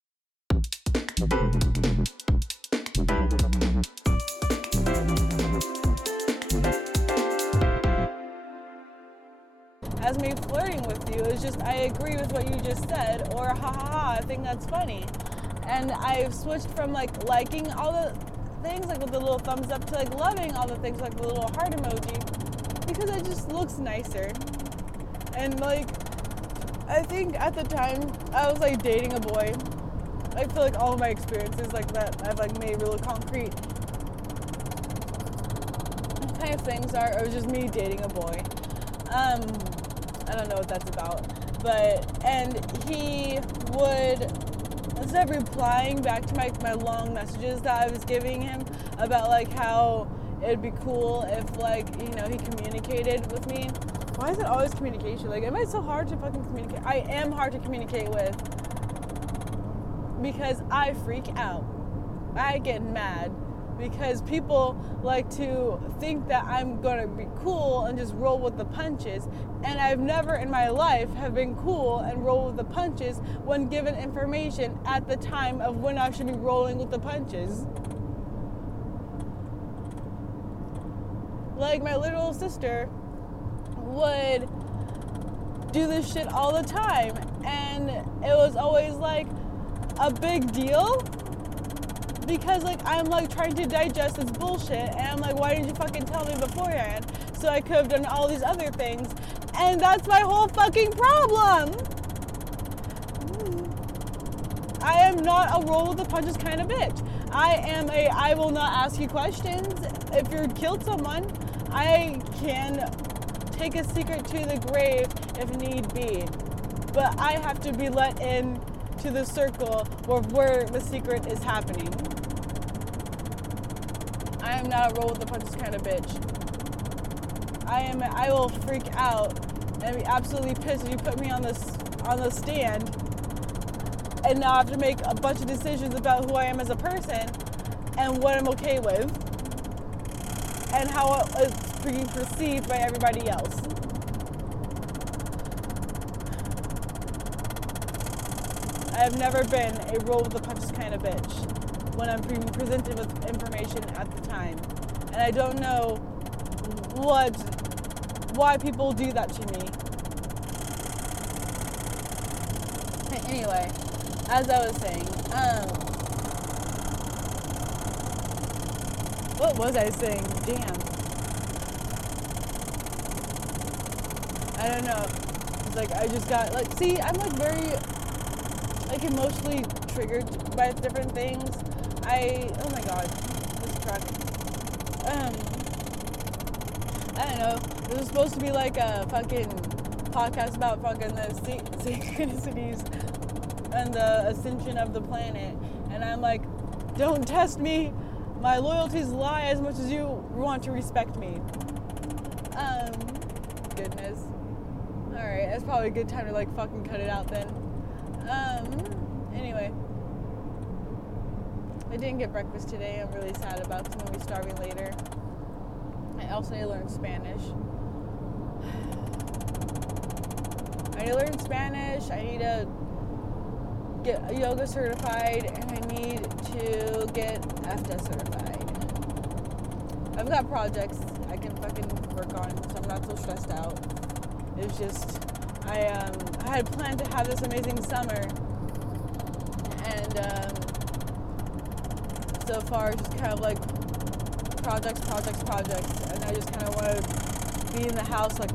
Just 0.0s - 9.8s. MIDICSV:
0, 0, Header, 1, 6, 480
1, 0, Start_track
1, 0, Tempo, 444444
1, 543, Time_signature, 4, 2, 24, 8
1, 10608, End_track
2, 0, Start_track
2, 0, Title_t, "Harp"
2, 0, Program_c, 0, 46
2, 4383, Note_on_c, 0, 74, 94
2, 4769, Note_off_c, 0, 74, 0
2, 4773, Note_on_c, 0, 74, 93
2, 5487, Note_off_c, 0, 74, 0
2, 5491, Note_on_c, 0, 74, 91
2, 5822, Note_on_c, 0, 72, 91
2, 6542, Note_on_c, 0, 69, 92
2, 6719, Note_off_c, 0, 69, 0
2, 7263, Note_on_c, 0, 67, 92
2, 7486, Note_off_c, 0, 74, 0
2, 7959, Note_off_c, 0, 72, 0
2, 8151, Note_off_c, 0, 67, 0
2, 8222, Note_on_c, 0, 65, 87
2, 8378, Note_off_c, 0, 65, 0
2, 8462, Note_on_c, 0, 65, 83
2, 8652, Note_off_c, 0, 65, 0
2, 10608, End_track
3, 0, Start_track
3, 0, Title_t, "Grand piano"
3, 0, Program_c, 1, 0
3, 1412, Note_on_c, 1, 71, 102
3, 1413, Note_on_c, 1, 60, 93
3, 1413, Note_on_c, 1, 67, 78
3, 1413, Note_on_c, 1, 69, 86
3, 1502, Note_off_c, 1, 71, 0
3, 1503, Note_off_c, 1, 60, 0
3, 1503, Note_off_c, 1, 67, 0
3, 1503, Note_off_c, 1, 69, 0
3, 3331, Note_on_c, 1, 64, 83
3, 3332, Note_on_c, 1, 62, 90
3, 3332, Note_on_c, 1, 67, 83
3, 3332, Note_on_c, 1, 71, 97
3, 3422, Note_off_c, 1, 62, 0
3, 3422, Note_off_c, 1, 64, 0
3, 3422, Note_off_c, 1, 67, 0
3, 3422, Note_off_c, 1, 71, 0
3, 5251, Note_on_c, 1, 64, 93
3, 5252, Note_on_c, 1, 65, 85
3, 5252, Note_on_c, 1, 67, 83
3, 5252, Note_on_c, 1, 72, 100
3, 5342, Note_off_c, 1, 64, 0
3, 5342, Note_off_c, 1, 65, 0
3, 5342, Note_off_c, 1, 67, 0
3, 5342, Note_off_c, 1, 72, 0
3, 7172, Note_on_c, 1, 62, 91
3, 7172, Note_on_c, 1, 65, 85
3, 7172, Note_on_c, 1, 67, 82
3, 7172, Note_on_c, 1, 72, 100
3, 7262, Note_off_c, 1, 62, 0
3, 7262, Note_off_c, 1, 65, 0
3, 7262, Note_off_c, 1, 67, 0
3, 7262, Note_off_c, 1, 72, 0
3, 7652, Note_on_c, 1, 62, 87
3, 7652, Note_on_c, 1, 65, 78
3, 7652, Note_on_c, 1, 67, 79
3, 7652, Note_on_c, 1, 72, 97
3, 8206, Note_off_c, 1, 65, 0
3, 8206, Note_off_c, 1, 67, 0
3, 8206, Note_off_c, 1, 72, 0
3, 8212, Note_off_c, 1, 62, 0
3, 8222, Note_on_c, 1, 64, 86
3, 8222, Note_on_c, 1, 65, 78
3, 8222, Note_on_c, 1, 67, 79
3, 8222, Note_on_c, 1, 72, 90
3, 8378, Note_off_c, 1, 64, 0
3, 8378, Note_off_c, 1, 65, 0
3, 8378, Note_off_c, 1, 67, 0
3, 8378, Note_off_c, 1, 72, 0
3, 8462, Note_on_c, 1, 64, 87
3, 8462, Note_on_c, 1, 65, 82
3, 8462, Note_on_c, 1, 72, 97
3, 8463, Note_on_c, 1, 67, 78
3, 8652, Note_off_c, 1, 64, 0
3, 8652, Note_off_c, 1, 65, 0
3, 8652, Note_off_c, 1, 67, 0
3, 8652, Note_off_c, 1, 72, 0
3, 10608, End_track
4, 0, Start_track
4, 0, Title_t, "String machine"
4, 0, Program_c, 2, 50
4, 4382, Note_on_c, 2, 67, 96
4, 4383, Note_on_c, 2, 60, 89
4, 4383, Note_on_c, 2, 64, 79
4, 4383, Note_on_c, 2, 65, 76
4, 6283, Note_off_c, 2, 67, 0
4, 6284, Note_off_c, 2, 64, 0
4, 6284, Note_off_c, 2, 65, 0
4, 6304, Note_on_c, 2, 62, 77
4, 6304, Note_on_c, 2, 65, 79
4, 6304, Note_on_c, 2, 69, 95
4, 8185, Note_off_c, 2, 60, 0
4, 8204, Note_off_c, 2, 62, 0
4, 8204, Note_off_c, 2, 65, 0
4, 8204, Note_off_c, 2, 69, 0
4, 10608, End_track
5, 0, Start_track
5, 0, Title_t, "Wobble bass"
5, 0, Program_c, 3, 39
5, 543, Note_on_c, 3, 33, 95
5, 671, Note_off_c, 3, 33, 0
5, 1263, Note_on_c, 3, 33, 85
5, 1477, Note_off_c, 3, 33, 0
5, 1504, Note_on_c, 3, 28, 83
5, 2202, Note_off_c, 3, 28, 0
5, 2463, Note_on_c, 3, 28, 96
5, 2591, Note_off_c, 3, 28, 0
5, 3183, Note_on_c, 3, 28, 85
5, 3397, Note_off_c, 3, 28, 0
5, 3422, Note_on_c, 3, 35, 84
5, 4122, Note_off_c, 3, 35, 0
5, 4383, Note_on_c, 3, 26, 102
5, 4511, Note_off_c, 3, 26, 0
5, 5102, Note_on_c, 3, 26, 85
5, 5316, Note_off_c, 3, 26, 0
5, 5341, Note_on_c, 3, 33, 83
5, 6041, Note_off_c, 3, 33, 0
5, 6303, Note_on_c, 3, 31, 100
5, 6431, Note_off_c, 3, 31, 0
5, 7022, Note_on_c, 3, 31, 86
5, 7237, Note_off_c, 3, 31, 0
5, 8132, Note_on_c, 3, 43, 98
5, 8210, Note_off_c, 3, 43, 0
5, 8223, Note_on_c, 3, 26, 98
5, 8379, Note_off_c, 3, 26, 0
5, 8463, Note_on_c, 3, 26, 106
5, 8686, Note_off_c, 3, 26, 0
5, 10608, End_track
6, 0, Start_track
6, 0, Title_t, "Drums"
6, 543, Note_on_c, 9, 36, 121
6, 651, Note_off_c, 9, 36, 0
6, 692, Note_on_c, 9, 42, 51
6, 783, Note_on_c, 9, 46, 114
6, 800, Note_off_c, 9, 42, 0
6, 891, Note_off_c, 9, 46, 0
6, 932, Note_on_c, 9, 36, 60
6, 932, Note_on_c, 9, 42, 71
6, 1022, Note_on_c, 9, 38, 120
6, 1040, Note_off_c, 9, 36, 0
6, 1040, Note_off_c, 9, 42, 0
6, 1130, Note_off_c, 9, 38, 0
6, 1172, Note_on_c, 9, 26, 70
6, 1172, Note_on_c, 9, 42, 53
6, 1263, Note_on_c, 9, 46, 113
6, 1280, Note_off_c, 9, 26, 0
6, 1280, Note_off_c, 9, 42, 0
6, 1371, Note_off_c, 9, 46, 0
6, 1412, Note_on_c, 9, 42, 68
6, 1520, Note_off_c, 9, 42, 0
6, 1652, Note_on_c, 9, 42, 36
6, 1742, Note_on_c, 9, 46, 118
6, 1743, Note_on_c, 9, 36, 106
6, 1760, Note_off_c, 9, 42, 0
6, 1850, Note_off_c, 9, 46, 0
6, 1851, Note_off_c, 9, 36, 0
6, 1892, Note_on_c, 9, 26, 34
6, 1892, Note_on_c, 9, 42, 68
6, 1983, Note_on_c, 9, 38, 121
6, 2000, Note_off_c, 9, 26, 0
6, 2000, Note_off_c, 9, 42, 0
6, 2091, Note_off_c, 9, 38, 0
6, 2222, Note_on_c, 9, 46, 106
6, 2330, Note_off_c, 9, 46, 0
6, 2372, Note_on_c, 9, 42, 65
6, 2463, Note_on_c, 9, 36, 127
6, 2480, Note_off_c, 9, 42, 0
6, 2571, Note_off_c, 9, 36, 0
6, 2612, Note_on_c, 9, 42, 51
6, 2702, Note_on_c, 9, 46, 109
6, 2720, Note_off_c, 9, 42, 0
6, 2810, Note_off_c, 9, 46, 0
6, 2852, Note_on_c, 9, 42, 67
6, 2942, Note_on_c, 9, 38, 121
6, 2960, Note_off_c, 9, 42, 0
6, 3050, Note_off_c, 9, 38, 0
6, 3092, Note_on_c, 9, 26, 68
6, 3092, Note_on_c, 9, 42, 54
6, 3182, Note_on_c, 9, 46, 108
6, 3200, Note_off_c, 9, 26, 0
6, 3200, Note_off_c, 9, 42, 0
6, 3290, Note_off_c, 9, 46, 0
6, 3332, Note_on_c, 9, 42, 64
6, 3440, Note_off_c, 9, 42, 0
6, 3572, Note_on_c, 9, 42, 37
6, 3662, Note_on_c, 9, 46, 116
6, 3663, Note_on_c, 9, 36, 113
6, 3680, Note_off_c, 9, 42, 0
6, 3770, Note_off_c, 9, 46, 0
6, 3771, Note_off_c, 9, 36, 0
6, 3813, Note_on_c, 9, 26, 34
6, 3813, Note_on_c, 9, 42, 67
6, 3903, Note_on_c, 9, 38, 127
6, 3921, Note_off_c, 9, 26, 0
6, 3921, Note_off_c, 9, 42, 0
6, 4011, Note_off_c, 9, 38, 0
6, 4143, Note_on_c, 9, 46, 107
6, 4251, Note_off_c, 9, 46, 0
6, 4293, Note_on_c, 9, 42, 62
6, 4381, Note_on_c, 9, 82, 57
6, 4383, Note_on_c, 9, 36, 127
6, 4401, Note_off_c, 9, 42, 0
6, 4489, Note_off_c, 9, 82, 0
6, 4491, Note_off_c, 9, 36, 0
6, 4533, Note_on_c, 9, 42, 51
6, 4535, Note_on_c, 9, 82, 29
6, 4623, Note_on_c, 9, 46, 104
6, 4625, Note_off_c, 9, 82, 0
6, 4625, Note_on_c, 9, 82, 91
6, 4641, Note_off_c, 9, 42, 0
6, 4731, Note_off_c, 9, 46, 0
6, 4733, Note_off_c, 9, 82, 0
6, 4772, Note_on_c, 9, 36, 64
6, 4772, Note_on_c, 9, 42, 67
6, 4780, Note_on_c, 9, 82, 40
6, 4862, Note_on_c, 9, 38, 124
6, 4868, Note_off_c, 9, 82, 0
6, 4868, Note_on_c, 9, 82, 52
6, 4880, Note_off_c, 9, 36, 0
6, 4880, Note_off_c, 9, 42, 0
6, 4970, Note_off_c, 9, 38, 0
6, 4976, Note_off_c, 9, 82, 0
6, 5012, Note_on_c, 9, 26, 69
6, 5012, Note_on_c, 9, 42, 52
6, 5013, Note_on_c, 9, 82, 27
6, 5101, Note_off_c, 9, 82, 0
6, 5101, Note_on_c, 9, 82, 97
6, 5103, Note_on_c, 9, 46, 105
6, 5120, Note_off_c, 9, 26, 0
6, 5120, Note_off_c, 9, 42, 0
6, 5209, Note_off_c, 9, 82, 0
6, 5211, Note_off_c, 9, 46, 0
6, 5250, Note_on_c, 9, 82, 44
6, 5252, Note_on_c, 9, 42, 66
6, 5337, Note_off_c, 9, 82, 0
6, 5337, Note_on_c, 9, 82, 54
6, 5360, Note_off_c, 9, 42, 0
6, 5445, Note_off_c, 9, 82, 0
6, 5491, Note_on_c, 9, 82, 27
6, 5493, Note_on_c, 9, 42, 35
6, 5581, Note_off_c, 9, 82, 0
6, 5581, Note_on_c, 9, 82, 104
6, 5582, Note_on_c, 9, 46, 113
6, 5583, Note_on_c, 9, 36, 113
6, 5601, Note_off_c, 9, 42, 0
6, 5689, Note_off_c, 9, 82, 0
6, 5690, Note_off_c, 9, 46, 0
6, 5691, Note_off_c, 9, 36, 0
6, 5732, Note_on_c, 9, 26, 33
6, 5732, Note_on_c, 9, 42, 62
6, 5734, Note_on_c, 9, 82, 41
6, 5822, Note_on_c, 9, 38, 127
6, 5823, Note_off_c, 9, 82, 0
6, 5823, Note_on_c, 9, 82, 52
6, 5840, Note_off_c, 9, 26, 0
6, 5840, Note_off_c, 9, 42, 0
6, 5930, Note_off_c, 9, 38, 0
6, 5931, Note_off_c, 9, 82, 0
6, 5971, Note_on_c, 9, 82, 29
6, 6060, Note_off_c, 9, 82, 0
6, 6060, Note_on_c, 9, 82, 96
6, 6062, Note_on_c, 9, 46, 102
6, 6168, Note_off_c, 9, 82, 0
6, 6170, Note_off_c, 9, 46, 0
6, 6211, Note_on_c, 9, 42, 64
6, 6218, Note_on_c, 9, 82, 42
6, 6302, Note_off_c, 9, 82, 0
6, 6302, Note_on_c, 9, 82, 52
6, 6303, Note_on_c, 9, 36, 126
6, 6319, Note_off_c, 9, 42, 0
6, 6410, Note_off_c, 9, 82, 0
6, 6411, Note_off_c, 9, 36, 0
6, 6452, Note_on_c, 9, 42, 52
6, 6458, Note_on_c, 9, 82, 27
6, 6542, Note_on_c, 9, 46, 104
6, 6546, Note_off_c, 9, 82, 0
6, 6546, Note_on_c, 9, 82, 89
6, 6560, Note_off_c, 9, 42, 0
6, 6650, Note_off_c, 9, 46, 0
6, 6654, Note_off_c, 9, 82, 0
6, 6692, Note_on_c, 9, 42, 64
6, 6700, Note_on_c, 9, 82, 46
6, 6782, Note_off_c, 9, 82, 0
6, 6782, Note_on_c, 9, 82, 54
6, 6783, Note_on_c, 9, 38, 127
6, 6800, Note_off_c, 9, 42, 0
6, 6890, Note_off_c, 9, 82, 0
6, 6891, Note_off_c, 9, 38, 0
6, 6932, Note_on_c, 9, 26, 70
6, 6932, Note_on_c, 9, 42, 52
6, 6935, Note_on_c, 9, 82, 26
6, 7017, Note_off_c, 9, 82, 0
6, 7017, Note_on_c, 9, 82, 90
6, 7023, Note_on_c, 9, 46, 106
6, 7040, Note_off_c, 9, 26, 0
6, 7040, Note_off_c, 9, 42, 0
6, 7125, Note_off_c, 9, 82, 0
6, 7131, Note_off_c, 9, 46, 0
6, 7169, Note_on_c, 9, 82, 43
6, 7173, Note_on_c, 9, 42, 65
6, 7259, Note_off_c, 9, 82, 0
6, 7259, Note_on_c, 9, 82, 54
6, 7281, Note_off_c, 9, 42, 0
6, 7367, Note_off_c, 9, 82, 0
6, 7411, Note_on_c, 9, 82, 30
6, 7413, Note_on_c, 9, 42, 37
6, 7503, Note_off_c, 9, 82, 0
6, 7503, Note_on_c, 9, 36, 105
6, 7503, Note_on_c, 9, 46, 108
6, 7503, Note_on_c, 9, 82, 90
6, 7521, Note_off_c, 9, 42, 0
6, 7611, Note_off_c, 9, 36, 0
6, 7611, Note_off_c, 9, 46, 0
6, 7611, Note_off_c, 9, 82, 0
6, 7651, Note_on_c, 9, 82, 42
6, 7653, Note_on_c, 9, 26, 32
6, 7653, Note_on_c, 9, 42, 65
6, 7743, Note_on_c, 9, 38, 127
6, 7750, Note_off_c, 9, 82, 0
6, 7750, Note_on_c, 9, 82, 56
6, 7761, Note_off_c, 9, 26, 0
6, 7761, Note_off_c, 9, 42, 0
6, 7851, Note_off_c, 9, 38, 0
6, 7858, Note_off_c, 9, 82, 0
6, 7890, Note_on_c, 9, 82, 29
6, 7982, Note_on_c, 9, 46, 101
6, 7991, Note_off_c, 9, 82, 0
6, 7991, Note_on_c, 9, 82, 86
6, 8090, Note_off_c, 9, 46, 0
6, 8099, Note_off_c, 9, 82, 0
6, 8132, Note_on_c, 9, 42, 63
6, 8132, Note_on_c, 9, 82, 38
6, 8223, Note_on_c, 9, 36, 120
6, 8240, Note_off_c, 9, 42, 0
6, 8240, Note_off_c, 9, 82, 0
6, 8331, Note_off_c, 9, 36, 0
6, 8463, Note_on_c, 9, 36, 115
6, 8571, Note_off_c, 9, 36, 0
6, 10608, End_track
0, 0, End_of_file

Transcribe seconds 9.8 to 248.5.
as me flirting with you. It's just I agree with what you just said, or ha ha ha, I think that's funny. And I've switched from like liking all the things, like with the little thumbs up, to like loving all the things, like the little heart emoji, because it just looks nicer. And like, I think at the time I was like dating a boy. I feel like all of my experiences like that I've like made really concrete kind of things are. It was just me dating a boy. Um, I don't know what that's about, but and he would instead of replying back to my my long messages that I was giving him about like how it'd be cool if like you know he communicated with me. Why is it always communication? Like, am I so hard to fucking communicate? I am hard to communicate with because I freak out. I get mad because people like to think that I'm gonna be cool and just roll with the punches. And I've never in my life have been cool and roll with the punches when given information at the time of when I should be rolling with the punches. Like my little sister would do this shit all the time. And it was always like a big deal because like I'm like trying to digest this bullshit and I'm like, why didn't you fucking tell me beforehand? So I could have done all these other things. And that's my whole fucking problem. I am not a roll with the punches kind of bitch. I am a I will not ask you questions. If you killed someone, I can take a secret to the grave if need be. But I have to be let in to the circle where, where the secret is happening. Am not a roll with the punches kind of bitch. I am I will freak out and be absolutely pissed if you put me on this on the stand and now I have to make a bunch of decisions about who I am as a person and what I'm okay with and how it's being perceived by everybody else. I have never been a roll with the punches kind of bitch when I'm presented with information at the time. And I don't know what why people do that to me. Anyway, as I was saying, um, what was I saying? Damn. I don't know. It's like I just got like see, I'm like very like emotionally triggered by different things. I oh my god, this truck. Um, I don't know. This was supposed to be like a fucking podcast about fucking the synchronicities and the ascension of the planet, and I'm like, don't test me. My loyalties lie as much as you want to respect me. Um, goodness. All right, that's probably a good time to like fucking cut it out then. Um. I didn't get breakfast today. I'm really sad about because I'm to be starving later. I also need to learn Spanish. I need to learn Spanish. I need to get yoga certified and I need to get FDA certified. I've got projects I can fucking work on, so I'm not so stressed out. It's just I um I had planned to have this amazing summer, and um, so far it's just kind of like projects, projects, projects, and I just kind of want to be in the house like